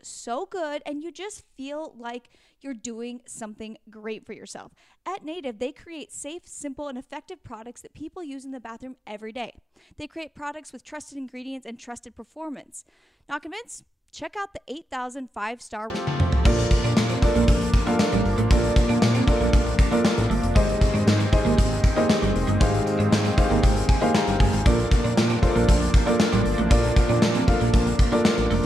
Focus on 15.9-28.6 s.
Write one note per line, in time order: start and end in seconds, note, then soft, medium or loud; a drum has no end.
15.90 16.42 F3 medium
15.90 16.42 C4 medium
15.90 16.45 F4 loud
15.90 16.42 G4 medium
15.90 16.48 G4 loud
15.90 16.42 A4 medium
15.90 16.46 A4 loud
15.90 16.47 C5 loud
15.94 snare medium
16.07 high tom medium
16.20 mid tom medium
16.32 floor tom medium
16.45 16.65 A#1 loud
16.45 17.18 A#2 medium
16.45 20.52 F3 medium
16.45 16.55 A#3 medium
16.45 20.52 A#3 medium
16.45 17.15 D4 medium
16.45 20.52 D4 medium
16.45 17.15 F4 medium
16.45 17.15 A4 medium
16.45 17.15 A#4 medium
16.45 17.15 D5 loud
16.45 kick loud
16.45 crash loud
16.45 tambourine soft
16.58 closed hi-hat medium
16.71 muted clean electric guitar stroke soft
16.71 kick medium
16.71 closed hi-hat medium
16.71 tambourine soft
16.84 16.94 A#2 loud
16.84 16.94 D4 medium
16.84 closed hi-hat soft
16.97 17.16 A#2 loud
16.97 snare loud
16.97 tambourine medium
17.09 17.20 C4 medium
17.09 closed hi-hat medium
17.22 17.80 D4 medium
17.22 17.80 F4 medium
17.22 17.80 A4 medium
17.22 17.80 A#4 medium
17.22 17.81 D5 medium
17.22 muted clean electric guitar stroke soft
17.22 kick medium
17.22 closed hi-hat medium
17.22 tambourine medium
17.35 17.45 A#1 medium
17.35 17.45 A#3 medium
17.35 closed hi-hat medium
17.48 17.67 A#1 loud
17.48 17.58 A3 medium
17.48 kick medium
17.48 closed hi-hat medium
17.48 tambourine medium
17.61 closed hi-hat medium
17.74 muted clean electric guitar stroke soft
17.74 kick loud
17.74 closed hi-hat medium
17.74 tambourine soft
17.86 17.97 A#3 medium
17.86 18.44 D4 medium
17.86 18.44 F4 medium
17.86 18.44 A4 medium
17.86 18.45 A#4 medium
17.86 18.45 F5 medium
17.86 closed hi-hat medium
17.99 snare loud
17.99 tambourine medium
18.12 18.22 A1 medium
18.12 18.22 G3 medium
18.12 closed hi-hat medium
18.25 18.35 G1 medium
18.25 muted clean electric guitar stroke soft
18.25 open hi-hat medium
18.25 tambourine soft
18.38 18.48 A1 medium
18.38 18.48 A3 medium
18.38 closed hi-hat medium
18.50 18.70 A#1 loud
18.50 19.24 A#2 medium
18.50 18.61 A#3 medium
18.50 19.20 D4 medium
18.50 19.20 F4 medium
18.50 19.20 A4 medium
18.50 19.20 A#4 medium
18.50 19.21 D5 medium
18.50 kick loud
18.50 closed hi-hat loud
18.50 tambourine soft
18.64 closed hi-hat medium
18.76 muted clean electric guitar stroke soft
18.76 kick medium
18.76 closed hi-hat medium
18.76 tambourine medium
18.89 18.99 A#2 loud
18.89 18.99 D4 medium
18.89 closed hi-hat soft
19.02 19.21 A#2 loud
19.02 snare loud
19.02 tambourine medium
19.15 19.25 C4 medium
19.15 closed hi-hat medium
19.27 19.85 D4 medium
19.27 19.85 F4 medium
19.27 19.86 A4 medium
19.27 19.86 A#4 medium
19.27 19.86 D5 medium
19.27 muted clean electric guitar stroke soft
19.27 kick medium
19.27 closed hi-hat medium
19.27 tambourine medium
19.41 19.50 A#1 medium
19.41 19.51 A#3 medium
19.41 closed hi-hat soft
19.53 19.73 A#1 loud
19.53 19.63 A3 medium
19.53 kick medium
19.53 closed hi-hat medium
19.53 tambourine medium
19.66 muted clean electric guitar stroke soft
19.66 closed hi-hat medium
19.79 kick loud
19.79 closed hi-hat medium
19.79 tambourine soft
19.91 20.02 A#3 medium
19.91 20.49 D4 medium
19.91 20.50 F4 medium
19.91 20.50 A4 medium
19.91 20.50 A#4 medium
19.91 20.50 D5 medium
19.91 closed hi-hat medium
20.04 snare loud
20.04 tambourine medium
20.18 20.27 A1 medium
20.18 closed hi-hat medium
20.30 20.40 G1 medium
20.30 20.40 A3 medium
20.30 open hi-hat medium
20.43 20.53 F1 medium
20.43 closed hi-hat medium
20.55 20.75 G#1 loud
20.55 21.29 G#2 medium
20.55 24.62 D#3 medium
20.55 20.65 G#3 medium
20.55 24.62 G#3 medium
20.55 24.62 C4 medium
20.55 21.25 D#4 medium
20.55 21.25 G4 medium
20.55 21.25 G#4 medium
20.55 21.26 C5 medium
20.55 21.26 D#5 medium
20.55 kick loud
20.55 closed hi-hat loud
20.69 closed hi-hat medium
20.81 muted clean electric guitar stroke soft
20.81 kick medium
20.81 closed hi-hat medium
20.81 tambourine medium
20.94 21.04 G#2 loud
20.94 21.04 D4 medium
20.94 closed hi-hat soft
21.07 21.26 G#2 loud
21.07 snare loud
21.07 tambourine medium
21.19 21.29 C4 medium
21.19 closed hi-hat medium
21.32 21.90 D#4 medium
21.32 21.91 G4 medium
21.32 21.91 G#4 medium
21.32 21.91 C5 medium
21.32 21.91 D#5 loud
21.32 muted clean electric guitar stroke soft
21.32 kick medium
21.32 closed hi-hat medium
21.32 tambourine medium
21.45 21.55 G#1 loud
21.45 21.55 A#3 medium
21.45 closed hi-hat medium
21.58 21.78 G#1 loud
21.58 21.68 G#3 medium
21.58 kick medium
21.58 closed hi-hat medium
21.58 tambourine medium
21.72 closed hi-hat medium
21.83 muted clean electric guitar stroke soft
21.83 kick loud
21.83 closed hi-hat medium
21.83 tambourine medium
21.96 22.07 A#3 medium
21.96 22.54 D#4 medium
21.96 22.55 G4 medium
21.96 22.55 G#4 medium
21.96 22.55 C5 medium
21.96 22.55 D#5 loud
21.96 closed hi-hat medium
22.10 snare loud
22.10 tambourine medium
22.22 22.32 G1 medium
22.22 22.32 G3 medium
22.22 closed hi-hat medium
22.35 22.45 F1 medium
22.35 muted clean electric guitar stroke soft
22.35 open hi-hat medium
22.35 tambourine soft
22.47 22.58 G1 medium
22.47 22.58 G#3 medium
22.47 closed hi-hat medium
22.60 22.80 G#1 loud
22.60 23.34 G#2 medium
22.60 22.71 G#3 loud
22.60 23.30 D#4 medium
22.60 23.30 G4 medium
22.60 23.30 G#4 medium
22.60 23.31 C5 medium
22.60 23.31 F5 medium
22.60 kick loud
22.60 closed hi-hat loud
22.60 tambourine soft
22.74 closed hi-hat medium
22.86 muted clean electric guitar stroke soft
22.86 closed hi-hat medium
22.86 tambourine medium
22.99 23.09 G#2 loud
22.99 23.09 D4 medium
22.99 closed hi-hat soft
23.12 23.31 G#2 loud
23.12 snare loud
23.12 tambourine medium
23.25 23.35 C4 medium
23.25 closed hi-hat medium
23.37 23.96 D#4 medium
23.37 23.96 G4 medium
23.37 23.96 G#4 medium
23.37 23.96 C5 medium
23.37 23.96 F5 loud
23.37 muted clean electric guitar stroke soft
23.37 kick medium
23.37 closed hi-hat medium
23.37 tambourine medium
23.50 23.60 G#1 medium
23.50 23.60 A#3 medium
23.50 closed hi-hat soft
23.63 23.83 G#1 loud
23.63 23.73 G#3 medium
23.63 23.87 G5 medium
23.63 kick medium
23.63 closed hi-hat medium
23.63 tambourine medium
23.76 muted clean electric guitar stroke soft
23.76 closed hi-hat medium
23.89 24.13 G#5 medium
23.89 kick loud
23.89 closed hi-hat medium
23.89 tambourine soft
24.01 24.12 A#3 medium
24.01 24.59 D#4 medium
24.01 24.59 G4 medium
24.01 24.60 G#4 medium
24.01 24.60 C5 medium
24.01 24.60 F5 medium
24.01 closed hi-hat medium
24.15 24.39 A#5 medium
24.15 snare loud
24.15 tambourine medium
24.27 24.37 G1 medium
24.27 closed hi-hat medium
24.40 24.50 G1 loud
24.40 24.50 G#3 medium
24.40 24.64 G#5 medium
24.40 kick medium
24.40 open hi-hat medium
24.53 24.63 G#1 loud
24.53 closed hi-hat medium
24.66 24.85 A#1 loud
24.66 25.39 A#2 medium
24.66 28.65 F3 medium
24.66 24.76 A#3 medium
24.66 28.65 A#3 medium
24.66 25.35 D4 medium
24.66 28.65 D4 medium
24.66 25.36 F4 medium
24.66 25.36 A4 medium
24.66 25.36 A#4 medium
24.66 25.36 D5 medium
24.66 kick loud
24.66 closed hi-hat loud
24.66 tambourine soft
24.79 closed hi-hat medium
24.91 muted clean electric guitar stroke soft
24.91 kick medium
24.91 closed hi-hat medium
24.91 tambourine medium
25.04 25.14 A#2 loud
25.04 25.14 D4 medium
25.04 closed hi-hat soft
25.17 25.37 A#2 loud
25.17 snare loud
25.17 tambourine medium
25.30 25.40 C4 medium
25.30 closed hi-hat medium
25.42 26.00 D4 medium
25.42 26.01 F4 medium
25.42 26.01 A4 medium
25.42 26.01 A#4 medium
25.42 25.49 C5 medium
25.42 muted clean electric guitar stroke soft
25.42 kick medium
25.42 closed hi-hat medium
25.42 tambourine medium
25.49 26.04 D5 medium
25.56 25.66 A#1 loud
25.56 25.66 A#3 medium
25.56 closed hi-hat medium
25.68 25.88 A#1 loud
25.68 25.78 A3 medium
25.68 kick medium
25.68 closed hi-hat medium
25.68 tambourine medium
25.82 closed hi-hat medium
25.94 muted clean electric guitar stroke soft
25.94 kick loud
25.94 closed hi-hat medium
25.94 tambourine soft
26.06 26.17 A#3 medium
26.06 26.64 D4 medium
26.06 26.64 F4 medium
26.06 26.65 A4 medium
26.06 26.65 A#4 medium
26.06 26.65 D5 medium
26.06 closed hi-hat medium
26.20 snare loud
26.20 tambourine medium
26.32 26.42 A1 medium
26.32 26.42 G3 medium
26.32 closed hi-hat medium
26.45 26.55 G1 medium
26.45 muted clean electric guitar stroke soft
26.45 open hi-hat medium
26.45 tambourine soft
26.58 26.68 A1 medium
26.58 26.68 A3 medium
26.58 closed hi-hat medium
26.70 26.90 A#1 loud
26.70 27.44 A#2 medium
26.70 26.81 A#3 medium
26.70 27.40 D4 medium
26.70 27.40 F4 medium
26.70 27.40 A4 medium
26.70 27.41 A#4 medium
26.70 27.41 D5 loud
26.70 kick loud
26.70 closed hi-hat medium
26.84 closed hi-hat medium
26.96 muted clean electric guitar stroke soft
26.96 kick medium
26.96 closed hi-hat medium
26.96 tambourine medium
27.09 27.19 A#2 loud
27.09 27.19 D4 medium
27.09 closed hi-hat medium
27.22 27.42 A#2 loud
27.22 snare loud
27.22 tambourine medium
27.35 27.45 C4 medium
27.35 closed hi-hat medium
27.47 28.06 D4 medium
27.47 28.06 F4 medium
27.47 28.06 A4 medium
27.47 28.06 A#4 medium
27.47 28.06 F5 medium
27.47 muted clean electric guitar stroke soft
27.47 kick medium
27.47 closed hi-hat medium
27.47 tambourine medium
27.60 27.71 A#1 medium
27.60 27.70 A#3 medium
27.60 closed hi-hat medium
27.73 27.93 A#1 loud
27.73 27.83 A3 medium
27.73 kick loud
27.73 closed hi-hat medium
27.73 tambourine medium
27.87 muted clean electric guitar stroke soft
27.87 closed hi-hat medium
27.99 kick loud
27.99 closed hi-hat medium
27.99 tambourine soft
28.12 28.22 A#3 medium
28.12 28.65 D4 medium
28.12 28.65 F4 medium
28.12 28.65 A4 medium
28.12 28.65 A#4 medium
28.12 28.65 D5 loud
28.12 closed hi-hat medium
28.25 snare loud
28.25 tambourine medium
28.38 28.48 A1 medium
28.38 closed hi-hat medium
28.51 28.60 F1 loud
28.51 28.61 A3 medium
28.51 open hi-hat medium
28.51 tambourine soft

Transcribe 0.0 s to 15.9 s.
so good, and you just feel like you're doing something great for yourself. At Native, they create safe, simple, and effective products that people use in the bathroom every day. They create products with trusted ingredients and trusted performance. Not convinced? Check out the 8,000 five star